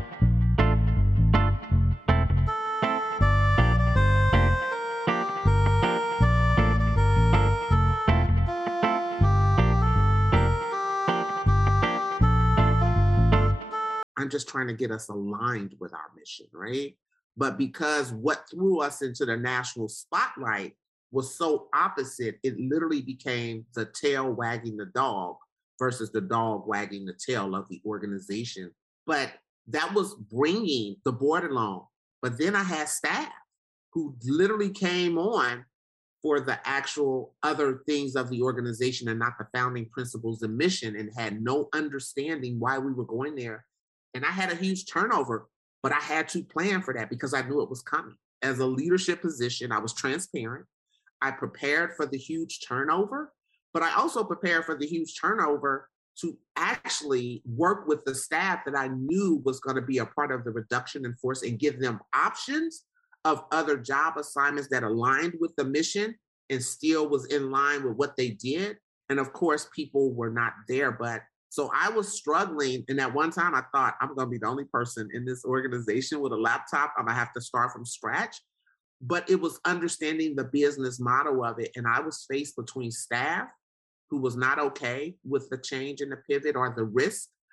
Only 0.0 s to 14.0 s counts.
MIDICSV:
0, 0, Header, 1, 5, 480
1, 0, Start_track
1, 0, Tempo, 749064
1, 133, Time_signature, 4, 2, 24, 8
1, 8989, End_track
2, 0, Start_track
2, 0, Title_t, "Melodica"
2, 0, Program_c, 0, 22
2, 1584, Note_on_c, 0, 69, 95
2, 2034, Note_off_c, 0, 69, 0
2, 2059, Note_on_c, 0, 74, 115
2, 2408, Note_off_c, 0, 74, 0
2, 2430, Note_on_c, 0, 74, 90
2, 2528, Note_off_c, 0, 74, 0
2, 2535, Note_on_c, 0, 72, 105
2, 3019, Note_on_c, 0, 70, 98
2, 3030, Note_off_c, 0, 72, 0
2, 3241, Note_off_c, 0, 70, 0
2, 3256, Note_on_c, 0, 67, 90
2, 3502, Note_on_c, 0, 70, 106
2, 3504, Note_off_c, 0, 67, 0
2, 3986, Note_on_c, 0, 74, 114
2, 3994, Note_off_c, 0, 70, 0
2, 4332, Note_off_c, 0, 74, 0
2, 4355, Note_on_c, 0, 74, 90
2, 4451, Note_off_c, 0, 74, 0
2, 4464, Note_on_c, 0, 70, 98
2, 4942, Note_on_c, 0, 69, 98
2, 4955, Note_off_c, 0, 70, 0
2, 5185, Note_on_c, 0, 65, 82
2, 5187, Note_off_c, 0, 69, 0
2, 5291, Note_off_c, 0, 65, 0
2, 5429, Note_on_c, 0, 65, 94
2, 5912, Note_on_c, 0, 67, 100
2, 5917, Note_off_c, 0, 65, 0
2, 6288, Note_on_c, 0, 69, 87
2, 6292, Note_off_c, 0, 67, 0
2, 6630, Note_on_c, 0, 70, 90
2, 6635, Note_off_c, 0, 69, 0
2, 6867, Note_on_c, 0, 67, 89
2, 6871, Note_off_c, 0, 70, 0
2, 7317, Note_off_c, 0, 67, 0
2, 7352, Note_on_c, 0, 67, 89
2, 7799, Note_off_c, 0, 67, 0
2, 7834, Note_on_c, 0, 69, 97
2, 8206, Note_on_c, 0, 65, 81
2, 8212, Note_off_c, 0, 69, 0
2, 8550, Note_on_c, 0, 69, 79
2, 8554, Note_off_c, 0, 65, 0
2, 8655, Note_off_c, 0, 69, 0
2, 8790, Note_on_c, 0, 69, 92
2, 8989, Note_off_c, 0, 69, 0
2, 8989, End_track
3, 0, Start_track
3, 0, Title_t, "Clean electric guitar"
3, 0, Program_c, 1, 27
3, 375, Note_on_c, 1, 57, 78
3, 378, Note_on_c, 1, 62, 78
3, 381, Note_on_c, 1, 65, 82
3, 384, Note_on_c, 1, 69, 85
3, 459, Note_off_c, 1, 57, 0
3, 461, Note_off_c, 1, 62, 0
3, 463, Note_off_c, 1, 65, 0
3, 464, Note_off_c, 1, 69, 0
3, 857, Note_on_c, 1, 57, 74
3, 861, Note_on_c, 1, 62, 83
3, 864, Note_on_c, 1, 65, 88
3, 865, Note_on_c, 1, 69, 96
3, 941, Note_off_c, 1, 57, 0
3, 943, Note_off_c, 1, 62, 0
3, 944, Note_off_c, 1, 65, 0
3, 945, Note_off_c, 1, 69, 0
3, 1336, Note_on_c, 1, 57, 76
3, 1339, Note_on_c, 1, 60, 86
3, 1341, Note_on_c, 1, 64, 79
3, 1344, Note_on_c, 1, 69, 90
3, 1421, Note_off_c, 1, 57, 0
3, 1422, Note_off_c, 1, 60, 0
3, 1423, Note_off_c, 1, 64, 0
3, 1425, Note_off_c, 1, 69, 0
3, 1810, Note_on_c, 1, 57, 72
3, 1815, Note_on_c, 1, 60, 85
3, 1817, Note_on_c, 1, 64, 83
3, 1820, Note_on_c, 1, 69, 89
3, 1898, Note_off_c, 1, 57, 0
3, 1900, Note_off_c, 1, 60, 0
3, 1901, Note_off_c, 1, 64, 0
3, 1903, Note_off_c, 1, 69, 0
3, 2294, Note_on_c, 1, 53, 76
3, 2296, Note_on_c, 1, 58, 78
3, 2299, Note_on_c, 1, 62, 76
3, 2301, Note_on_c, 1, 67, 79
3, 2380, Note_off_c, 1, 53, 0
3, 2381, Note_off_c, 1, 58, 0
3, 2382, Note_off_c, 1, 62, 0
3, 2384, Note_off_c, 1, 67, 0
3, 2775, Note_on_c, 1, 53, 74
3, 2778, Note_on_c, 1, 58, 80
3, 2780, Note_on_c, 1, 62, 87
3, 2784, Note_on_c, 1, 67, 89
3, 2860, Note_off_c, 1, 53, 0
3, 2862, Note_off_c, 1, 58, 0
3, 2863, Note_off_c, 1, 62, 0
3, 2865, Note_off_c, 1, 67, 0
3, 3251, Note_on_c, 1, 53, 70
3, 3255, Note_on_c, 1, 58, 82
3, 3258, Note_on_c, 1, 62, 73
3, 3260, Note_on_c, 1, 67, 81
3, 3339, Note_off_c, 1, 53, 0
3, 3341, Note_off_c, 1, 58, 0
3, 3342, Note_off_c, 1, 62, 0
3, 3343, Note_off_c, 1, 67, 0
3, 3734, Note_on_c, 1, 53, 85
3, 3737, Note_on_c, 1, 58, 86
3, 3739, Note_on_c, 1, 62, 96
3, 3743, Note_on_c, 1, 67, 92
3, 3820, Note_off_c, 1, 53, 0
3, 3822, Note_off_c, 1, 58, 0
3, 3823, Note_off_c, 1, 62, 0
3, 3825, Note_off_c, 1, 67, 0
3, 4213, Note_on_c, 1, 53, 77
3, 4218, Note_on_c, 1, 58, 74
3, 4220, Note_on_c, 1, 62, 83
3, 4223, Note_on_c, 1, 69, 76
3, 4300, Note_off_c, 1, 53, 0
3, 4302, Note_off_c, 1, 58, 0
3, 4304, Note_off_c, 1, 62, 0
3, 4305, Note_off_c, 1, 69, 0
3, 4698, Note_on_c, 1, 53, 80
3, 4700, Note_on_c, 1, 58, 80
3, 4703, Note_on_c, 1, 62, 83
3, 4706, Note_on_c, 1, 69, 87
3, 4782, Note_off_c, 1, 53, 0
3, 4784, Note_off_c, 1, 58, 0
3, 4785, Note_off_c, 1, 62, 0
3, 4787, Note_off_c, 1, 69, 0
3, 5176, Note_on_c, 1, 57, 70
3, 5181, Note_on_c, 1, 60, 76
3, 5183, Note_on_c, 1, 64, 85
3, 5186, Note_on_c, 1, 69, 84
3, 5262, Note_off_c, 1, 57, 0
3, 5264, Note_off_c, 1, 60, 0
3, 5265, Note_off_c, 1, 64, 0
3, 5267, Note_off_c, 1, 69, 0
3, 5658, Note_on_c, 1, 57, 75
3, 5661, Note_on_c, 1, 60, 77
3, 5665, Note_on_c, 1, 64, 78
3, 5667, Note_on_c, 1, 69, 89
3, 5743, Note_off_c, 1, 57, 0
3, 5744, Note_off_c, 1, 60, 0
3, 5746, Note_off_c, 1, 64, 0
3, 5747, Note_off_c, 1, 69, 0
3, 6138, Note_on_c, 1, 53, 70
3, 6141, Note_on_c, 1, 58, 73
3, 6143, Note_on_c, 1, 62, 76
3, 6145, Note_on_c, 1, 67, 76
3, 6223, Note_off_c, 1, 53, 0
3, 6225, Note_off_c, 1, 58, 0
3, 6226, Note_off_c, 1, 62, 0
3, 6226, Note_off_c, 1, 67, 0
3, 6616, Note_on_c, 1, 53, 76
3, 6620, Note_on_c, 1, 58, 85
3, 6622, Note_on_c, 1, 62, 86
3, 6624, Note_on_c, 1, 67, 88
3, 6702, Note_off_c, 1, 53, 0
3, 6704, Note_off_c, 1, 58, 0
3, 6705, Note_off_c, 1, 62, 0
3, 6706, Note_off_c, 1, 67, 0
3, 7099, Note_on_c, 1, 53, 74
3, 7103, Note_on_c, 1, 58, 78
3, 7104, Note_on_c, 1, 62, 81
3, 7106, Note_on_c, 1, 67, 82
3, 7184, Note_off_c, 1, 53, 0
3, 7185, Note_off_c, 1, 58, 0
3, 7186, Note_off_c, 1, 62, 0
3, 7187, Note_off_c, 1, 67, 0
3, 7578, Note_on_c, 1, 53, 82
3, 7580, Note_on_c, 1, 58, 77
3, 7583, Note_on_c, 1, 62, 85
3, 7585, Note_on_c, 1, 67, 91
3, 7663, Note_off_c, 1, 53, 0
3, 7664, Note_off_c, 1, 58, 0
3, 7665, Note_off_c, 1, 62, 0
3, 7666, Note_off_c, 1, 67, 0
3, 8058, Note_on_c, 1, 57, 73
3, 8062, Note_on_c, 1, 62, 75
3, 8066, Note_on_c, 1, 65, 73
3, 8069, Note_on_c, 1, 69, 77
3, 8143, Note_off_c, 1, 57, 0
3, 8145, Note_off_c, 1, 62, 0
3, 8147, Note_off_c, 1, 65, 0
3, 8148, Note_off_c, 1, 69, 0
3, 8537, Note_on_c, 1, 57, 78
3, 8540, Note_on_c, 1, 62, 92
3, 8543, Note_on_c, 1, 65, 85
3, 8545, Note_on_c, 1, 69, 84
3, 8622, Note_off_c, 1, 57, 0
3, 8624, Note_off_c, 1, 62, 0
3, 8625, Note_off_c, 1, 65, 0
3, 8626, Note_off_c, 1, 69, 0
3, 8989, End_track
4, 0, Start_track
4, 0, Title_t, "Fingered electric bass"
4, 0, Program_c, 2, 33
4, 139, Note_on_c, 2, 34, 93
4, 349, Note_off_c, 2, 34, 0
4, 377, Note_on_c, 2, 33, 84
4, 588, Note_off_c, 2, 33, 0
4, 618, Note_on_c, 2, 31, 93
4, 737, Note_off_c, 2, 31, 0
4, 754, Note_on_c, 2, 33, 85
4, 845, Note_off_c, 2, 33, 0
4, 860, Note_on_c, 2, 31, 80
4, 978, Note_off_c, 2, 31, 0
4, 1098, Note_on_c, 2, 29, 97
4, 1217, Note_off_c, 2, 29, 0
4, 1335, Note_on_c, 2, 28, 82
4, 1455, Note_off_c, 2, 28, 0
4, 1472, Note_on_c, 2, 29, 82
4, 1564, Note_off_c, 2, 29, 0
4, 2054, Note_on_c, 2, 31, 98
4, 2267, Note_off_c, 2, 31, 0
4, 2293, Note_on_c, 2, 34, 90
4, 2507, Note_off_c, 2, 34, 0
4, 2534, Note_on_c, 2, 31, 97
4, 2747, Note_off_c, 2, 31, 0
4, 2770, Note_on_c, 2, 29, 91
4, 2893, Note_off_c, 2, 29, 0
4, 3494, Note_on_c, 2, 31, 86
4, 3708, Note_off_c, 2, 31, 0
4, 3976, Note_on_c, 2, 34, 94
4, 4188, Note_off_c, 2, 34, 0
4, 4215, Note_on_c, 2, 33, 83
4, 4428, Note_off_c, 2, 33, 0
4, 4457, Note_on_c, 2, 31, 84
4, 4578, Note_off_c, 2, 31, 0
4, 4591, Note_on_c, 2, 33, 82
4, 4684, Note_off_c, 2, 33, 0
4, 4694, Note_on_c, 2, 31, 86
4, 4816, Note_off_c, 2, 31, 0
4, 4938, Note_on_c, 2, 29, 93
4, 5058, Note_off_c, 2, 29, 0
4, 5176, Note_on_c, 2, 28, 88
4, 5297, Note_off_c, 2, 28, 0
4, 5309, Note_on_c, 2, 29, 82
4, 5403, Note_off_c, 2, 29, 0
4, 5901, Note_on_c, 2, 31, 98
4, 6111, Note_off_c, 2, 31, 0
4, 6140, Note_on_c, 2, 34, 94
4, 6351, Note_off_c, 2, 34, 0
4, 6380, Note_on_c, 2, 31, 91
4, 6591, Note_off_c, 2, 31, 0
4, 6622, Note_on_c, 2, 29, 85
4, 6740, Note_off_c, 2, 29, 0
4, 7344, Note_on_c, 2, 31, 80
4, 7553, Note_off_c, 2, 31, 0
4, 7823, Note_on_c, 2, 34, 99
4, 8033, Note_off_c, 2, 34, 0
4, 8063, Note_on_c, 2, 33, 84
4, 8273, Note_off_c, 2, 33, 0
4, 8304, Note_on_c, 2, 31, 88
4, 8421, Note_off_c, 2, 31, 0
4, 8440, Note_on_c, 2, 33, 92
4, 8529, Note_off_c, 2, 33, 0
4, 8545, Note_on_c, 2, 31, 91
4, 8662, Note_off_c, 2, 31, 0
4, 8989, End_track
5, 0, Start_track
5, 0, Title_t, "Muted clean electric guitar strokes"
5, 1473, Note_on_c, 9, 29, 45
5, 1537, Note_off_c, 9, 29, 0
5, 3389, Note_on_c, 9, 29, 48
5, 3453, Note_off_c, 9, 29, 0
5, 3628, Note_on_c, 9, 29, 51
5, 3692, Note_off_c, 9, 29, 0
5, 5312, Note_on_c, 9, 29, 40
5, 5376, Note_off_c, 9, 29, 0
5, 5554, Note_on_c, 9, 29, 36
5, 5618, Note_off_c, 9, 29, 0
5, 7237, Note_on_c, 9, 29, 54
5, 7301, Note_off_c, 9, 29, 0
5, 7477, Note_on_c, 9, 29, 47
5, 7541, Note_off_c, 9, 29, 0
5, 8989, End_track
0, 0, End_of_file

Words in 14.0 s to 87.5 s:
I'm just trying to get us aligned with our mission, right? But because what threw us into the national spotlight was so opposite, it literally became the tail wagging the dog versus the dog wagging the tail of the organization. But that was bringing the board along. But then I had staff who literally came on for the actual other things of the organization and not the founding principles and mission and had no understanding why we were going there. And I had a huge turnover, but I had to plan for that because I knew it was coming. As a leadership position, I was transparent. I prepared for the huge turnover, but I also prepared for the huge turnover to actually work with the staff that I knew was going to be a part of the reduction in force and give them options of other job assignments that aligned with the mission and still was in line with what they did. And of course, people were not there, but so I was struggling. And at one time, I thought I'm going to be the only person in this organization with a laptop. I'm going to have to start from scratch but it was understanding the business model of it. And I was faced between staff who was not okay with the change and the pivot or the risk.